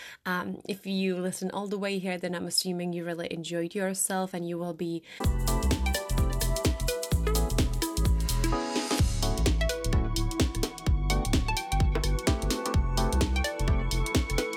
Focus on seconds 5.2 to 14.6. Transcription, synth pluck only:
X:1
M:4/4
L:1/16
Q:"Swing 16ths" 1/4=128
K:D
V:1 name="Synth pluck"
z4 z g d z6 z B2- | B A z4 E4- E E z4 | z4 z e B z8 z | z2 g z2 a g g z8 |
z4 z g d z6 z B2 |]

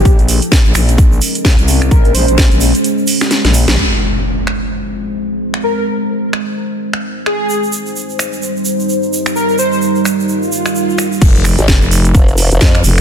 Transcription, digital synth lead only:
X:1
M:4/4
L:1/16
Q:"Swing 16ths" 1/4=129
K:Fm
V:1 name="Digital synth lead"
z16 | B B c c z12 | z16 | B B z12 A2 |
z16 | B B c c z12 | z16 |]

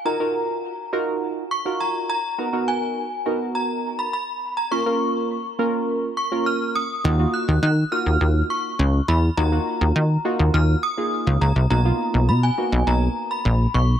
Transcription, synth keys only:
X:1
M:4/4
L:1/16
Q:1/4=103
K:Ebm
V:1 name="Synth keys"
[EFGB] [EFGB]3 z2 [EFGB]3 z2 [EFGB]3 z2 | [=B,^D^F^A] [B,DFA]3 z2 [B,DFA]6 z4 | [B,DFB] [B,DFB]3 z2 [B,DFB]3 z2 [B,DFB]3 z2 | [B,EFG] [B,EFG]3 z2 [B,EFG]6 z4 |
[B,EFG] [B,EFG]3 z2 [B,EFG]3 z2 [B,EFA]3 z2 | [^A,=B,^D^F] [A,B,D=F]3 z2 [A,B,D^F]6 z4 |]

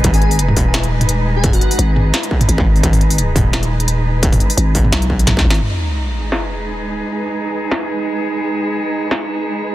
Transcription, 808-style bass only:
X:1
M:4/4
L:1/8
Q:"Swing 16ths" 1/4=172
K:G#m
V:1 name="808-style bass" clef=bass
G,,,3 D,,,4- D,,,- | D,,, z G,,,2 z2 G,,,2 | G,,,3 D,,,4- D,,,- | D,,, z G,,,2 B,,,3 G,,, |
z8 | z8 | z8 |]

